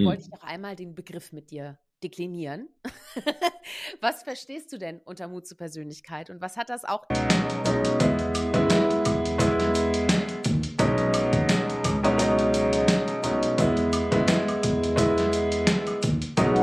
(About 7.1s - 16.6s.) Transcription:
Already playing: C#2 B2 F#3 G#3 C#4 D#4
7.15 closed hi-hat
7.30 snare, closed hi-hat, shaker
7.50 closed hi-hat
7.65 B1 B2 F#3 G#3 C#4 D#4, closed hi-hat, shaker
7.85 closed hi-hat
8.00 E2 G#3 B3 E4, kick, closed hi-hat, shaker
8.19 closed hi-hat
8.35 closed hi-hat, high woodblock, shaker
8.54 F#2 G#3 B3 E4, kick, closed hi-hat
8.70 G#3 B3 E4, snare, closed hi-hat, shaker
8.89 E2, closed hi-hat
9.05 E2, kick, closed hi-hat, high woodblock, shaker
9.25 closed hi-hat
9.38 G#3 B3 E4, kick, closed hi-hat, shaker
9.60 snare, closed hi-hat
9.75 closed hi-hat, shaker
9.94 closed hi-hat
10.09 snare, closed hi-hat, shaker
10.29 closed hi-hat
10.44 D#2, kick, closed hi-hat, shaker
10.63 closed hi-hat
10.79 B1 B2 F#3 G#3 C#4 D#4, kick, closed hi-hat, shaker
10.98 closed hi-hat
11.14 closed hi-hat, high woodblock, shaker
11.33 D#2, kick, closed hi-hat
11.49 snare, closed hi-hat, shaker
11.68 C#2, closed hi-hat
11.84 C#2, kick, closed hi-hat, high woodblock, shaker
12.03 B2 F#3 G#3 C#4 D#4, closed hi-hat
12.17 B2 F#3 G#3 C#4 D#4, closed hi-hat, shaker
12.39 closed hi-hat
12.54 closed hi-hat, shaker
12.73 closed hi-hat
12.88 snare, closed hi-hat, shaker
13.08 closed hi-hat
13.23 B1 B2 F#3 G#3 C#4 D#4, closed hi-hat, shaker
13.43 closed hi-hat
13.58 E2 G#3 B3 E4, kick, closed hi-hat, shaker
13.77 closed hi-hat
13.93 closed hi-hat, high woodblock, shaker
14.12 F#2 G#3 B3 E4, kick, closed hi-hat
14.28 G#3 B3 E4, snare, closed hi-hat, shaker
14.48 E2, closed hi-hat, high woodblock
14.63 E2, kick, closed hi-hat, shaker
14.84 closed hi-hat
14.96 G#3 B3 E4, kick, closed hi-hat, shaker
15.18 snare, closed hi-hat
15.33 closed hi-hat, shaker
15.52 closed hi-hat
15.67 snare, closed hi-hat, shaker
15.87 closed hi-hat, high woodblock
16.02 D#2, kick, closed hi-hat, shaker
16.22 closed hi-hat
16.37 B1 B2 F#3 G#3 C#4 D#4 G#4 B4 F#5, kick, closed hi-hat, shaker
16.56 closed hi-hat

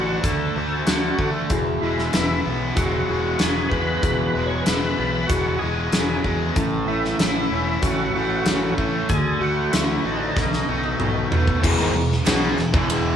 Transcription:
Already playing: A1 D3 A3 D4 F#4
0.23 D2 D3 A3 A4, kick, closed hi-hat
0.56 D2 A3 F#4
0.86 D2 D3 D4 F#4, snare, closed hi-hat
1.18 D3 A3, kick
1.50 E1 E2 E4 F#4 G#4, kick, closed hi-hat
1.81 E1 G#3 E4
1.99 snare
2.12 E1 E4 F#4 B4, snare, closed hi-hat
2.45 B1 B3
2.75 E1 F#3 G#3 E4 F#4 G#4, kick, closed hi-hat
3.08 E1 G#3 E4 F#4 G#4
3.38 E1 F#3 B3 E4 F#4 G#4, snare, closed hi-hat
3.69 E2 G#3 B4, kick
4.02 E1 E2 E4 F#4 G#4, kick, closed hi-hat
4.35 E1 G#3
4.46 C#5
4.61 B4
4.66 E1 E4 F#4 G#4, snare, closed hi-hat
4.98 B1 B3
5.27 E1 F#3 G#3 E4 F#4, kick, closed hi-hat
5.31 G#4
5.59 E1 G#3 E4 F#4 G#4
5.92 E1 F#3 B3 E4 F#4 G#4, snare, closed hi-hat
6.24 E2 G#3, kick
6.55 A1 A2 C#4 E4 A4, kick, closed hi-hat
6.87 A1 A3 E4
7.05 snare
7.19 A1 C#4 E4 A4, snare, closed hi-hat
7.51 E1 C#4
7.82 A1 E3 A3 C#4 E4 F#4 A4, kick, closed hi-hat
8.14 A1 A3 C#4 E4 A4
8.45 A1 E3 C#4 E4 A4, snare, closed hi-hat
8.78 A2 A3, kick
9.09 D2 D3 A3 D4 F#4 G#4, kick, closed hi-hat
9.41 D2 A3 F#4
9.73 D2 D4 E4 F#4 A4, snare, closed hi-hat
10.04 A1 D4 D#4
10.36 B1 B2 B3 D#4 A4, kick, snare
10.53 snare
10.68 B1 A3 B3 D#4 F#4 A4
10.84 mid tom
10.99 B1 D#3 B3 D#4 A4, mid tom
11.31 B2 A3, floor tom
11.48 kick
11.63 E1 E2 B2 B3 E4 G#4, kick, crash
11.78 G#1 G#2 D#3
11.94 E1 E2 B2
12.12 snare
12.25 B1 B2 F#3 B3 E4 G#4, snare, clap, ride bell
12.57 E1 E2 B2, snare, clap
12.72 E1 E2 B2 E3, kick
12.90 B3 E4 G#4, ride bell

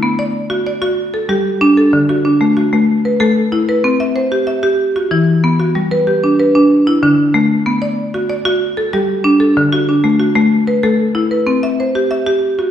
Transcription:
Already playing: E4
0.03 B3
0.19 D5
0.50 F#4
0.67 D5
0.82 F#4
1.14 A4
1.29 G3 G4
1.61 D4
1.77 A4
1.93 D3
2.09 F#4
2.25 D4
2.41 A3
2.57 F#4
2.73 A3
3.05 B4
3.20 A3 A4
3.52 E4
3.69 B4
3.84 C4
4.00 E5
4.16 C5
4.32 G4
4.47 E5
4.63 G4
4.96 F#4
5.11 E3 E4
5.44 B3
5.60 F#4
5.75 G3
5.91 B4
6.07 G4
6.24 D4
6.40 B4
6.55 D4
6.87 E4
7.03 D3 D4
7.34 A3
7.66 B3
7.82 D5
8.14 F#4
8.30 D5
8.45 F#4
8.77 A4
8.93 G3 G4
9.24 D4
9.40 A4
9.57 D3
9.72 F#4
9.89 D4
10.04 A3
10.20 F#4
10.35 A3
10.67 B4
10.83 A3 A4
11.15 E4
11.31 B4
11.47 C4
11.63 E5
11.80 C5
11.95 G4
12.11 E5
12.27 G4
12.59 F#4

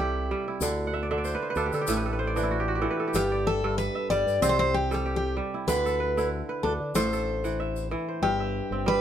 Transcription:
Already playing: C2 C3 G3 C4 A4
0.00 E4 G4
0.31 G3
0.48 E4
0.60 D2 D3, shaker
0.87 F#5
0.94 E5
1.03 D5
1.11 D3 E5
1.18 D5
1.24 C5, shaker
1.35 B4
1.42 C5
1.50 B4
1.55 D2 D4 A4, shaker
1.66 G4
1.73 D3 A4, shaker
1.81 G4
1.87 A1 A2 A4, shaker
1.97 B4
2.06 A4
2.13 B4
2.19 C5
2.27 D5
2.36 E3 D4, shaker
2.43 E4
2.51 F#4
2.60 G4
2.68 F#4
2.75 G4
2.82 E3 A4
2.91 B4
3.00 A4
3.08 G4
3.14 G1 G2 G4, shaker
3.32 D5
3.47 A4 E5
3.64 G2 A4
3.78 B4, shaker
3.95 E5
4.09 G1 G3 D5, shaker
4.26 G2, shaker
4.41 C2 C3 C4 C5, shaker
4.49 C5
4.59 C4 C5
4.74 G4
4.91 G3 G4 A4, shaker
5.06 G4
5.16 G4
5.37 G3
5.54 E4
5.67 D2 D3 B4, shaker
5.86 A4, shaker
6.00 B4
6.17 D3 E4, shaker
6.49 B4
6.63 D2 D4 A4
6.80 D3
6.94 A1 A2 A4 C5, shaker
7.13 A4, shaker
7.44 E3 F#5, shaker
7.60 E5
7.76 shaker
7.91 E3
8.08 C5
8.22 G1 G2 G4
8.40 E5
8.71 G1 C4
8.86 G3 B4

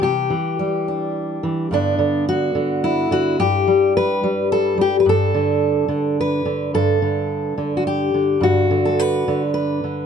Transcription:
Already playing: G3
0.02 C3 G4
0.30 E3
0.59 G3
0.88 D4
1.43 E3
1.71 G2 D3 B3 D4
1.99 D3
2.29 F#4
2.55 D3
2.84 E4
3.11 D3 F#4
3.39 G2 G4
3.67 G3
3.97 B4
4.24 G3
4.52 A4
4.78 G3 G4
5.00 B4
5.06 G2 A4
5.34 D3
5.88 D3
6.21 B4
6.45 D3
6.74 G2 A4
7.02 D3
7.58 D3
7.77 F#4
7.87 G4
8.14 D3
8.41 G2 F#4
8.71 D3
8.85 A4
8.99 B4
9.28 D3
9.54 B4
9.84 D3

